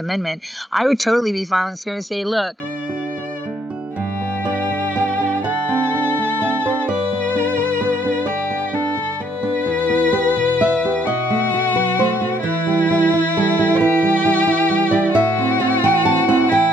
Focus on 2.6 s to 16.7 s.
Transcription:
Already playing: D3 D5
2.63 D4
2.89 F#4
3.18 D4
3.45 A3
3.70 F#4
3.96 G2 G4
4.21 B3
4.45 B3 D4 D5
4.71 D3
4.96 B3 G5
5.21 B3 D4
5.44 D3 A4 F#5
5.69 C4
5.94 C4 D4
6.18 A3
6.42 C4 E5
6.66 C4 D4 C5
6.88 G2 B4 D5
7.13 B3
7.35 B3 D4
7.57 D3
7.81 B3 B4
8.05 B3 D4
8.26 D3 G4 D5
8.50 B3
8.73 B3 D4 A4
8.97 D3
9.20 B3 B4
9.43 B3 D4
9.66 E2
9.89 B3
10.12 B3 G4 B4
10.37 B2
10.60 B3 E5
10.84 B3 G4
11.06 B2 F#4 D#5
11.30 A3
11.54 A3 F#4
11.76 F#3 B4
11.99 A3 C5
12.20 A3 F#4
12.41 E3 E4 B4
12.67 G3
12.90 G3 E4
13.13 E4
13.37 G3 A4
13.59 G3 E4
13.75 G4 C5
13.81 E4 B4
14.03 G3
14.25 G3 E4
14.47 E4
14.70 G3
14.91 G3 E4 D5
15.12 A2 F#4 E5
15.38 C4
15.60 C4 E4 F#5
15.84 E3 G5
16.05 C4 A5
16.28 C4 E4 F#5
16.49 E3 E4 G5

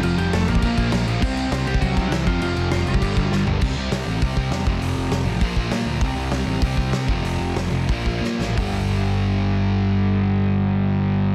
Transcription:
Already playing: F2 C3 F3
0.03 F1 F3 F4, crash
0.18 F1 G3 G4, crash
0.32 F1 F2 C3 F3 A3 A4, snare, crash
0.48 A1 A#3 A#4, crash
0.55 kick
0.62 A#1 A#2 F3, kick, crash
0.66 A#3
0.78 A#1, kick, crash
0.92 A#1, snare, crash
1.07 A#1 A#2 F3 A#3, crash
1.22 C2 C3 G3 C4 C5, kick, crash
1.37 crash
1.51 C2 C4 C5, snare, crash
1.66 C2 C3 G3 C4 G4, crash
1.74 kick
1.81 C2 F#3 F#4, kick, crash
1.97 C2 C3 G3 C4, kick, crash
2.08 C2 C3 D4
2.12 E3 G3 C4 E4, snare, crash
2.25 F1 F2 C3 F3 F4, kick, crash
2.30 F3
2.41 F1 F3 F4, crash
2.56 F1, crash
2.71 F1 F2 C3 F3 F4, snare, crash
2.87 F1 G3 G4, crash
2.94 kick
3.00 G1 G2 D3 G3, kick, crash
3.17 G1, kick, crash
3.31 G1 F4, snare
3.46 G1 G2 D3 G3, floor tom
3.61 C2 C3 G3 C4, kick, crash
3.77 C2
3.91 C2, snare, open hi-hat
4.06 A1
4.21 C2 C3 G3 C4, kick, open hi-hat
4.37 C2, kick
4.51 E2, snare, open hi-hat
4.65 F1 F2 C3 F3, kick
4.81 F1, open hi-hat
4.97 F1
5.11 F1, snare, open hi-hat
5.25 A1 F2 C3 F3
5.40 A#1 A#2 F3 A#3, kick, open hi-hat
5.56 A#1, kick
5.70 A#2, snare, open hi-hat
5.85 D2
6.00 C2 C3 G3, kick, open hi-hat
6.04 C4
6.16 C2
6.31 C2, snare, open hi-hat
6.46 A1
6.60 C2 C3 G3 C4, kick, open hi-hat
6.77 C2, kick
6.92 C3, snare, open hi-hat
7.08 F1 F2 C3 F3, kick
7.23 F1, open hi-hat
7.39 F1
7.55 F1, snare, open hi-hat
7.71 F1 F2 C3 F3
7.88 A#1 A#2 F3 A#3, kick, open hi-hat
8.05 A#1, kick
8.21 A#2, snare
8.39 A1, snare
8.56 G1 G2 D3 G3, kick, floor tom, open hi-hat

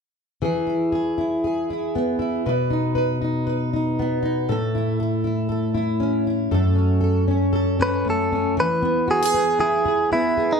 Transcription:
0.42 E3 G#4
0.67 E4
0.92 G#4
1.18 E4
1.44 G#4
1.70 E4
1.95 B3
2.19 E4
2.46 B2 B4
2.70 D#4
2.95 B4
3.22 D#4
3.47 B4
3.73 D#4
3.99 B3
4.23 D#4
4.49 A2 A4
4.75 E4
5.00 A4
5.24 E4
5.49 A4
5.74 E4
6.00 C#4
6.27 E4
6.51 F#2 A4
6.75 C#4
7.01 A4
7.28 C#4
7.53 A4
7.79 C#4 B4
8.05 A3
8.10 A4
8.32 C#4
8.57 E3 B4
8.82 B3
9.08 F#4 G#4
9.22 G#4
9.34 B3
9.59 E4 G#4
9.85 G#4
10.12 B3 E4
10.37 G#4
10.52 D#4

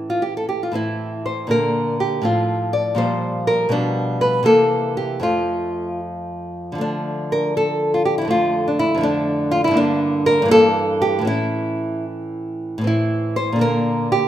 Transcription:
Already playing: A2 E3 C#4
0.10 F4
0.22 G4
0.37 A4
0.49 G4
0.63 F4
0.72 A2 E3 C4 E4
1.26 C5
1.47 A#2 D3 A#3 A#4
2.00 G4
2.22 A2 F3 C4 F4
2.73 D5
2.95 A#2 F3 G3 C5
3.47 A#4
3.69 B2 F3 G3 D4
4.21 B4
4.43 C3 E3 A#3 A4
4.97 G4
5.20 F2 F3 A3 F4
6.72 D3 F3
6.78 A3 D4
7.32 A#4
7.57 A4
7.94 F4
8.05 G4
8.18 F2 E4
8.25 D3 A3
8.30 F4
8.68 D4
8.79 E4
8.95 F2 D3
9.01 A3 D4
9.51 F4
9.64 G2 E4
9.71 D3 A#3
9.77 D4
10.26 A#4
10.42 G2 E3
10.48 A#3 A4
11.02 G4
11.19 A2 E3
11.25 C#4 E4
12.78 A2 E3
12.84 C4 E4
13.36 C5
13.53 A#2 D3
13.59 A#3 A#4
14.12 G4

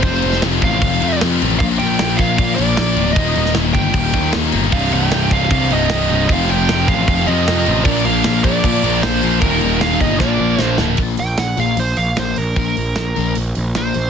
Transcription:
0.02 F1 F2 C3 F3 A3 C4 F4 C5, kick, crash
0.22 F1, crash
0.33 snare
0.42 F1, snare, crash
0.62 A1 F5, kick, crash
0.82 F1, kick, crash
1.01 F2 C3 F3, crash
1.21 F2 C3 F3, snare, crash
1.42 A1 F2 C3 F3 A3 C4 F4, crash
1.59 A#1 A#2 F3 A#3 D4 F4 A#4 F5, kick, crash
1.79 A#1 G5, crash
1.99 A#1, snare, crash
2.17 A#1 F5, kick, crash
2.37 A#2 F5, kick, crash
2.55 A#1 A#2 F3 A#3 D5, crash
2.76 A#1 A#2 F3 A#3, snare, crash
2.96 D1 A#2 F3 A#3 D4 F4 A#4, crash
3.12 D#2 A#2 D#5, kick, crash
3.17 D#1 A#2 D#3 G3 A#3 D#4
3.35 D#1, crash
3.46 snare
3.54 D#1, snare, crash
3.74 G1 G5, kick, crash
3.93 D#1, kick, crash
4.14 D#2 A#2 D#3, kick, crash
4.33 D#2 A#2, snare, crash
4.37 D#3
4.52 G1 D#2 A#2 D#3 G3 A#3 D#4, crash
4.71 C1 C2 G2 C3 G3 D#4 F5, kick, crash
4.92 C1 G5, crash
5.11 C1, snare, crash
5.31 C1 F5, kick, crash
5.50 C2 F5, kick, crash
5.71 C1 C2 G2 C3 D#5, crash
5.89 C1 C2 G2 C3, snare, crash
6.09 C1 C2 G2 C3 G3 D#4, crash
6.28 F1 F2 C3 F3 A3 C4 F4, kick, crash
6.32 F3 F5
6.49 F1 G5, crash
6.69 F1, snare, crash
6.88 A1 F5, kick, crash
7.08 F1 F5, kick, crash
7.26 F2 C3 F3 D#5, crash
7.47 F2 C3 F3, snare, crash
7.66 A1 F2 C3 F3 A3 C4 F4, crash
7.84 A#1 A#2 F3 A#3 D4 F4 D5, kick, crash
7.88 A#4
8.05 A#1 F5, crash
8.24 A#1, snare, crash
8.44 A#1 D5, kick, crash
8.64 A#2, kick, crash
8.83 A#1 A#2 F3 A#3, crash
9.02 A#1 A#2 F3 A#3 C5, snare, crash
9.23 A#1 A#2 F3 A#3 D4 F4 A#4, crash
9.41 D#1 D#2 A#2 D#3 G3 A#3 D#4 A#4, kick, crash
9.61 D#1, crash
9.81 D#1 F5, snare, crash
10.01 G1 D#5, kick, crash
10.20 A#1 A#2 F3 A#3 D4 F4 A#4 D5, kick, snare
10.40 A#1
10.59 A#1, snare
10.63 C5
10.78 D1, snare
10.97 A#1 A#2 F3 A#3, kick, open hi-hat
11.17 A#1 G5, open hi-hat
11.37 A#1 F#5, snare, open hi-hat
11.57 A#1 A#2 F3 A#3 F5, open hi-hat
11.77 A#1 C5, open hi-hat
11.97 A#1 F5, open hi-hat
12.16 A#1 A#2 F3 A#3 C5, snare, open hi-hat
12.36 A#1 A#4, open hi-hat
12.56 A#1 A#2 F3 A#3 A#4, kick, open hi-hat
12.77 A#1, open hi-hat
12.96 A#1, snare, open hi-hat
13.16 A#1 A#2 F3 A#3, open hi-hat
13.35 A#1, open hi-hat
13.55 A#1, open hi-hat
13.75 A#1 A#2 F3 A#3 C5, snare, open hi-hat
13.94 A#1, open hi-hat

